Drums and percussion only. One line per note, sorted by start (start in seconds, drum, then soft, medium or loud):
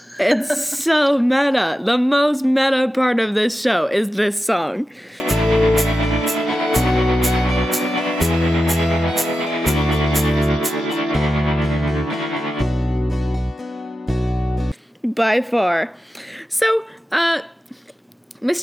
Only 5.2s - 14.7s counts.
5.29 shaker medium
5.78 shaker loud
6.28 shaker medium
6.75 shaker medium
7.24 shaker loud
7.73 shaker loud
8.21 shaker medium
8.69 shaker medium
9.17 shaker loud
9.67 shaker medium
9.92 shaker soft
10.15 shaker loud
10.42 shaker soft
10.65 shaker loud
10.91 shaker soft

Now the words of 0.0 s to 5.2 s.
It's so meta. The most meta part of this show is this song